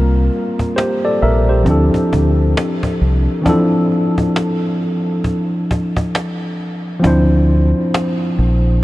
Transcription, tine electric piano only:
Already playing: G3 A#3 C4 F4 A#4
0.76 G4 C5
1.05 A4 D5
1.22 A#4 E5
1.49 G4 C5
1.63 F3 C4
1.67 D4 E4 A4
3.42 E3 C4 D4
3.47 F3 E4 A4
7.00 F3 C4 D4
7.05 E4 C5

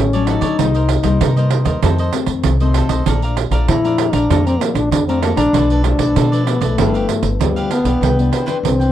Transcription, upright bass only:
Already playing: A1
0.42 D3
0.59 C2
1.04 C2
1.21 C3
1.66 D#2
1.83 F2
2.27 F2
2.45 C2
2.89 B1
3.07 A#1
3.51 A#1
3.68 A#2
4.13 A#1
4.30 F2
4.75 A#1
4.91 F2
5.36 A#1
5.53 B1
5.98 B1
6.16 B2
6.61 B1
6.78 G1
7.22 G1
7.40 D2
7.84 B1
8.01 C2
8.63 C2

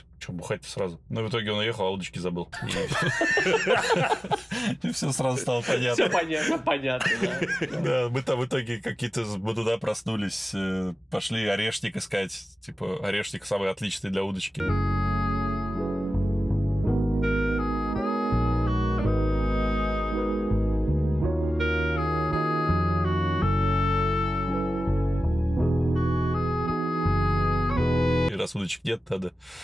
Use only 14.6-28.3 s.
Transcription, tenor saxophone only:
Already playing: A#4
14.69 G#4
17.23 A#4
17.59 G#4
17.95 G#4
18.67 F#4
18.99 D4
19.06 D#4
21.60 A#4
21.97 G#4
22.33 G#4
23.05 F#4
23.42 A4
25.96 F#4
26.34 G#4
26.67 G#4
27.71 C#5
27.77 B4

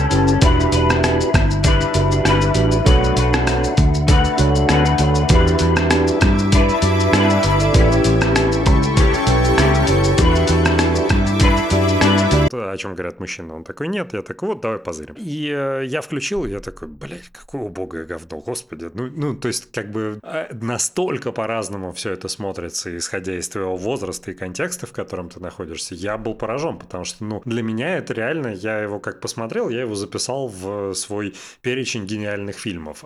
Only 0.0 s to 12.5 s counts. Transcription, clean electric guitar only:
Already playing: E3 G3 C#4 G4 A4
0.42 E3 G3 D4 E4 B4
0.72 E4 B4
0.76 D4
1.63 G3 D4 E4 B4
2.24 G3 D4 E4 B4
2.85 B2 F#3 A3 D4 F#4 B4
3.16 A3 D4 F#4 B4
4.07 A3 D4 F#4 B4
4.69 A3 D4 F#4 B4
5.29 E3 G3 D4
5.34 E4 B4
6.54 D4 E4 B4
7.13 G3 D4 E4
7.17 B4
7.73 A2 E3 G3
7.78 C#4 G4
8.96 E3 G3 C#4 G4
9.57 E3 G3 C#4 G4
10.18 E3 G3 D4
10.22 E4 B4
11.41 D4 E4 B4
12.01 G3 D4 E4 B4

